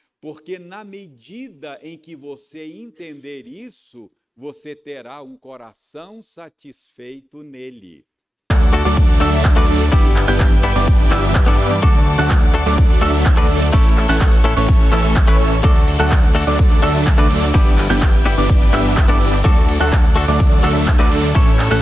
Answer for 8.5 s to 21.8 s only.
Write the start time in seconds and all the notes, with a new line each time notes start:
Already playing: D2 F#3 A3 D4 A4 D5 F#5 D6 F#6
8.62 closed hi-hat
8.73 A3 D4 F#4 A4, open hi-hat
8.85 D2 F#3 A3 D4 A4 D5 D6, closed hi-hat
8.97 kick, closed hi-hat
9.09 closed hi-hat
9.20 D2 F#3 A3 D4 F#4 A4 E5 E6, open hi-hat
9.33 closed hi-hat
9.45 kick, clap, closed hi-hat
9.56 D2 F#3 A3 D4 F#4 A4 B4 D5 D6
9.69 open hi-hat
9.80 closed hi-hat
9.92 G1 E3 B3 D4 E4 G4 B4 D5 E5 G5 D6, kick, closed hi-hat
10.16 clap, open hi-hat
10.28 G1 E3 B3 D4 E4 G4 G5 G6, closed hi-hat
10.40 kick, clap, closed hi-hat
10.52 closed hi-hat
10.63 B3 D4 E4 G4, open hi-hat
10.76 G1 E3 B3 D4 G4 D5 D6, closed hi-hat
10.88 kick, closed hi-hat
10.99 closed hi-hat
11.11 G1 E3 B3 D4 E4 G4 E5 E6, clap, open hi-hat
11.23 closed hi-hat
11.35 kick, clap, closed hi-hat
11.46 G2 E3 B3 D4 E4 G4 A4 D5 D6
11.59 open hi-hat
11.71 closed hi-hat
11.82 D2 F#3 A3 D4 F#4 A4 D5 F#5 D6, kick, closed hi-hat
12.07 open hi-hat
12.18 D2 F#3 A3 D4 F#4 A4 F#5 F#6, closed hi-hat
12.30 kick, clap, closed hi-hat
12.42 closed hi-hat
12.54 A3 D4 F#4 A4, open hi-hat
12.66 D2 F#3 A3 D4 A4 D5 D6, closed hi-hat
12.78 kick, closed hi-hat
12.90 closed hi-hat
13.01 D2 F#3 A3 D4 F#4 A4 E5 E6, open hi-hat
13.14 closed hi-hat
13.26 kick, clap, closed hi-hat
13.37 D2 F#3 A3 D4 F#4 A4 B4 D5 D6
13.50 open hi-hat
13.61 closed hi-hat
13.73 A1 E3 A3 C#4 E4 A4 C#5 E5 C#6, kick, closed hi-hat
13.97 clap, open hi-hat
14.08 A1 E3 A3 C#4 E4 A4 F#5 F#6, closed hi-hat
14.21 kick, clap, closed hi-hat
14.33 closed hi-hat
14.44 A3 C#4 E4 A4, open hi-hat
14.57 A1 E3 A3 C#4 A4 C#5 C#6, closed hi-hat
14.69 kick, closed hi-hat
14.80 closed hi-hat
14.92 A1 E3 A3 C#4 E4 A4 E5 E6, clap, open hi-hat
15.04 closed hi-hat
15.16 kick, clap, closed hi-hat
15.27 A1 E3 A3 C#4 E4 A4 B4 C#5 C#6
15.40 open hi-hat
15.52 closed hi-hat
15.63 D2 F#3 A3 D4 F#4 A4 D5 F#5 D6, kick, closed hi-hat, ride
15.88 open hi-hat, ride
15.99 D2 F#3 A3 D4 F#4 A4 F#5 F#6, closed hi-hat
16.11 kick, clap, closed hi-hat, ride
16.23 closed hi-hat
16.35 A3 D4 F#4 A4, open hi-hat, ride
16.47 D2 F#3 A3 D4 A4 D5 D6, closed hi-hat
16.59 kick, closed hi-hat, ride
16.71 closed hi-hat
16.82 D2 F#3 A3 D4 F#4 A4 E5 E6, open hi-hat, ride
16.95 closed hi-hat
17.07 kick, clap, closed hi-hat, ride
17.18 D2 F#3 A3 D4 F#4 A4 B4 D5 D6
17.31 open hi-hat, ride
17.42 closed hi-hat
17.54 G1 E3 B3 D4 E4 G4 B4 D5 E5 G5 D6, kick, closed hi-hat, ride
17.78 clap, open hi-hat, ride
17.89 G1 E3 B3 D4 E4 G4 G5 G6, closed hi-hat
18.02 kick, clap, closed hi-hat, ride
18.14 closed hi-hat
18.25 B3 D4 E4 G4, open hi-hat, ride
18.38 G1 E3 B3 D4 G4 D5 D6, closed hi-hat
18.50 kick, closed hi-hat, ride
18.61 closed hi-hat
18.73 G1 E3 B3 D4 E4 G4 E5 E6, clap, open hi-hat, ride
18.85 closed hi-hat
18.97 kick, clap, closed hi-hat, ride
19.08 G1 E3 B3 D4 E4 G4 A4 D5 D6
19.21 open hi-hat, ride
19.33 closed hi-hat
19.44 D2 F#3 A3 D4 F#4 A4 D5 F#5 D6, kick, closed hi-hat, ride
19.69 open hi-hat, ride
19.80 D2 F#3 A3 D4 F#4 A4 F#5 F#6, closed hi-hat
19.92 kick, clap, closed hi-hat, ride
20.04 closed hi-hat
20.16 A3 D4 F#4 A4, open hi-hat, ride
20.28 D2 F#3 A3 D4 A4 D5 D6, closed hi-hat
20.40 kick, closed hi-hat, ride
20.52 closed hi-hat
20.63 D2 F#3 A3 D4 F#4 A4 E5 E6, open hi-hat, ride
20.76 closed hi-hat
20.88 kick, clap, closed hi-hat, ride
20.99 D2 F#3 A3 D4 F#4 A4 B4 D5 D6
21.11 open hi-hat, ride
21.23 closed hi-hat
21.35 A1 E3 A3 C#4 E4 A4 C#5 E5 C#6, kick, closed hi-hat, ride
21.47 closed hi-hat
21.59 clap, open hi-hat, ride
21.70 A1 E3 A3 C#4 E4 A4 F#5 F#6, closed hi-hat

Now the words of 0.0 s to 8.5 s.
porque na medida em que você entender isso, você terá um coração satisfeito nele.